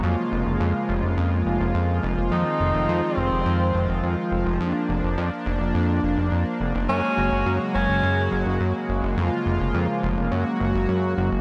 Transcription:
Already playing: analog synth pad C#3 G#3 A#3
0.03 analog synth bass F2, analog synth pad F3 F4
0.32 analog synth bass F1
0.46 analog synth bass F1
0.60 analog synth bass F2
0.89 analog synth bass F1
1.03 analog synth bass F1
1.17 analog synth bass F2
1.46 analog synth bass F1
1.60 analog synth bass F1
1.74 analog synth bass F2
2.03 analog synth bass F1
2.18 analog synth bass F1
2.32 analog synth bass F2, analog synth pad D#3 C4, tenor saxophone D#4
2.60 analog synth bass F1
2.75 analog synth bass F1
2.89 analog synth bass F2
3.17 analog synth bass F1, tenor saxophone C4
3.32 analog synth bass F1
3.46 analog synth bass F2
3.74 analog synth bass F1
3.89 analog synth bass F1
4.03 analog synth bass F2
4.32 analog synth bass F1
4.46 analog synth bass F1
4.60 analog synth bass F2, analog synth pad A#3 D4
4.89 analog synth bass F1
5.03 analog synth bass F1
5.18 analog synth bass F2
5.46 analog synth bass F1
5.60 analog synth bass F1
5.75 analog synth bass F2
6.03 analog synth bass F1
6.18 analog synth bass F1
6.32 analog synth bass F2
6.60 analog synth bass F1
6.75 analog synth bass F1
6.89 analog synth bass F#2, analog synth pad C#3 F#3 G#3 F#4, tenor saxophone C#4
7.18 analog synth bass F#1
7.32 analog synth bass F#1
7.46 analog synth bass F#2
7.75 analog synth bass F#1, tenor saxophone C#4
7.89 analog synth bass F#1
8.03 analog synth bass F#2
8.32 analog synth bass F#1
8.46 analog synth bass F#1
8.60 analog synth bass F#2
8.89 analog synth bass F#1
9.03 analog synth bass F#1
9.17 analog synth bass F2, analog synth pad F3 A#3 F4
9.46 analog synth bass F1
9.60 analog synth bass F1
9.74 analog synth bass F2
10.03 analog synth bass F1
10.17 analog synth bass F1
10.32 analog synth bass F#2, analog synth pad F#3 F#4
10.60 analog synth bass F#1
10.74 analog synth bass F#1
10.89 analog synth bass F#2
11.18 analog synth bass F#1
11.32 analog synth bass F#1

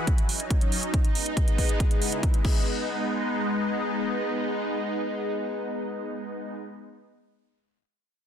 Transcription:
0.07 analog synth pad F#3 C#4 D#4, kick, closed hi-hat
0.18 closed hi-hat
0.29 open hi-hat
0.40 closed hi-hat
0.50 kick, closed hi-hat
0.61 closed hi-hat
0.72 open hi-hat
0.83 closed hi-hat
0.94 analog synth pad G#3 B3 D#4, kick, closed hi-hat
1.05 closed hi-hat
1.15 open hi-hat
1.26 closed hi-hat
1.37 kick, closed hi-hat
1.48 closed hi-hat
1.58 kick, open hi-hat
1.69 closed hi-hat
1.80 analog synth pad C#3 E4, kick, closed hi-hat
1.91 closed hi-hat
2.02 open hi-hat
2.12 closed hi-hat
2.23 kick, closed hi-hat
2.34 closed hi-hat
2.45 analog synth pad G#3 B3 D#4, kick, crash

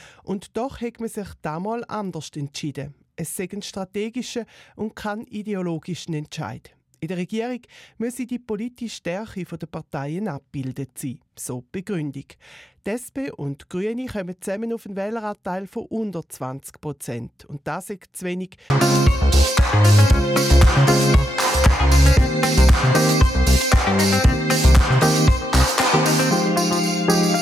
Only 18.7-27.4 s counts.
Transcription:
Already playing: string machine C5
18.81 reed electric piano C#3 G#3 C4 F4, clean electric guitar F4, open hi-hat, tambourine
18.95 closed hi-hat, tambourine
19.07 analog synth bass C#2, clean electric guitar C#5, kick, closed hi-hat
19.21 analog synth bass C#2
19.32 analog synth bass C#2, open hi-hat, tambourine
19.47 closed hi-hat, tambourine
19.58 clean electric guitar C#4, kick, clap, closed hi-hat
19.73 analog synth bass G#2, clean electric guitar G#4
19.84 clean electric guitar F4, open hi-hat, tambourine
19.98 clean electric guitar C#4, closed hi-hat, tambourine
20.10 analog synth bass C#2, reed electric piano C#3 G#3 F4 C5, clean electric guitar C#4, kick, closed hi-hat, tambourine
20.36 clean electric guitar C#4, cross-stick, open hi-hat, tambourine
20.50 analog synth bass C#2, clean electric guitar C#3, closed hi-hat, tambourine
20.62 kick, clap, closed hi-hat
20.76 analog synth bass C#3, cross-stick
20.87 reed electric piano C#3 G#3 C4 F4, clean electric guitar F4, open hi-hat, tambourine
21.01 closed hi-hat, tambourine
21.14 analog synth bass C#3, clean electric guitar C#5, kick, closed hi-hat
21.39 clap, open hi-hat, tambourine
21.54 analog synth bass C#2, closed hi-hat, tambourine
21.65 analog synth bass C#2, clean electric guitar C#4, kick, clap, closed hi-hat
21.80 analog synth bass C#2, clean electric guitar G#4
21.92 clean electric guitar F4, open hi-hat, tambourine
22.06 clean electric guitar C#4, closed hi-hat, tambourine
22.16 analog synth bass C2, reed electric piano D#3 A#3 C4 G4, clean electric guitar C4, kick, closed hi-hat, tambourine
22.43 clean electric guitar C4, cross-stick, open hi-hat, tambourine
22.57 analog synth bass C2, clean electric guitar C3, closed hi-hat, tambourine
22.69 kick, clap, closed hi-hat, tambourine
22.83 analog synth bass C3, cross-stick
22.95 reed electric piano D#3 A#3 C4 G4, clean electric guitar D#4, open hi-hat, tambourine
23.09 closed hi-hat, tambourine
23.21 analog synth bass C2, clean electric guitar C5, kick, closed hi-hat
23.35 analog synth bass C2
23.46 analog synth bass C2, open hi-hat, tambourine
23.61 closed hi-hat, tambourine
23.73 clean electric guitar C4, kick, clap, closed hi-hat
23.87 analog synth bass G2, clean electric guitar G4
23.99 clean electric guitar D#4, open hi-hat, tambourine
24.12 clean electric guitar C4, closed hi-hat, tambourine
24.23 analog synth bass C2, reed electric piano D#3 A#3 C4 G4, clean electric guitar C4, kick, closed hi-hat
24.50 clean electric guitar C4, cross-stick, open hi-hat, tambourine
24.64 analog synth bass C2, clean electric guitar C3, closed hi-hat, tambourine
24.76 kick, clap, closed hi-hat
24.90 analog synth bass C3, cross-stick
25.01 reed electric piano D#3 A#3 C4 G4, clean electric guitar D#4, open hi-hat, tambourine
25.16 closed hi-hat, tambourine
25.28 clean electric guitar C5, kick, closed hi-hat
25.54 analog synth bass C2, clap, open hi-hat, tambourine
25.67 closed hi-hat, tambourine
25.79 clean electric guitar C4, clap, closed hi-hat, tambourine
25.93 reed electric piano D#3 A#3 C4 G4, clean electric guitar G4
26.05 clean electric guitar D#4, open hi-hat, tambourine
26.19 clean electric guitar C4, closed hi-hat, tambourine
26.30 reed electric piano F3 G#3 D#4 G4, clean electric guitar F4, string machine F5, tambourine
26.57 clean electric guitar F4, tambourine
26.71 clean electric guitar F3, tambourine
26.84 tambourine
27.08 reed electric piano F3 G#3 D#4 G4, clean electric guitar G#4, tambourine
27.23 tambourine
27.34 clean electric guitar F5, tambourine

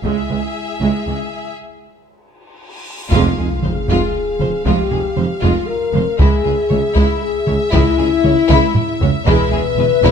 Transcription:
0.03 double bass section C#2, cello section C#2, french horn section G#3 E4, viola section G#3, violin section G#4 E5, taiko
0.30 double bass section C#2, cello section C#2, viola section G#3
0.81 double bass section C#2, cello section C#2, viola section G#3
1.06 double bass section C#2, cello section C#2, viola section G#3
1.58 cymbal swell
3.11 double bass section F1, tuba F1, timpani F2, cello section F2, viola section G#3, french horn section F4, violin section F4 F5, taiko, sub drop
3.37 double bass section F1, tuba F1, cello section F2, viola section G#3, violin section G#4
3.63 double bass section F1, tuba F1, cello section F2, viola section G#3, french horn section G#4, violin section C5, taiko mid
3.88 double bass section F1, tuba F1, cello section F2, viola section G#3, violin section F4, taiko
4.40 double bass section F1, tuba F1, cello section F2, viola section G#3, violin section C5, taiko mid
4.65 double bass section F1, tuba F1, cello section F2, viola section G#3, violin section F4, french horn section G4, taiko
4.91 tuba F1, double bass section F1, cello section F2, viola section G#3, violin section G#4
5.16 tuba F1, double bass section F1, cello section F2, viola section G#3, violin section C5, taiko mid
5.42 tuba F1, double bass section F1, cello section F2, viola section G#3, violin section F4, french horn section F4, taiko
5.68 french horn section A#4
5.92 tuba F1, double bass section F1, cello section F2, viola section G#3, violin section C5, taiko mid
6.19 tuba C#2, cello section C#2, double bass section C#2, viola section G#3, violin section E4 E5, french horn section G#4, taiko
6.44 tuba C#2, double bass section C#2, cello section C#2, viola section G#3, violin section G#4
6.69 cello section C#2, double bass section C#2, tuba C#2, viola section G#3, violin section C#5, taiko mid
6.94 tuba C#2, cello section C#2, double bass section C#2, viola section G#3, violin section E4, taiko
7.22 french horn section G#4
7.46 cello section C#2, tuba C#2, double bass section C#2, viola section G#3, violin section C#5, taiko mid
7.72 cello section C#2, tuba C#2, double bass section C#2, viola section G#3, french horn section E4, violin section E4, taiko
7.98 cello section C#2, tuba C#2, double bass section C#2, viola section G#3, violin section G#4
8.23 cello section C#2, tuba C#2, double bass section C#2, viola section G#3, violin section C#5, taiko mid
8.49 double bass section C#2, tuba C#2, cello section C#2, viola section G#3, violin section E4, taiko mid
8.75 french horn section E4, taiko low-mid
9.01 double bass section C#2, tuba C#2, cello section C#2, viola section G#3, violin section C#5, taiko low
9.26 double bass section E1, tuba E1, cello section E2, viola section G#3, violin section E4 E5, french horn section B4, taiko
9.52 double bass section E1, tuba E1, cello section E2, viola section G#3, violin section G#4
9.77 tuba E1, double bass section E1, cello section E2, viola section G#3, violin section B4, taiko mid
10.03 tuba E1, double bass section E1, cello section E2, viola section G#3, violin section E4, taiko

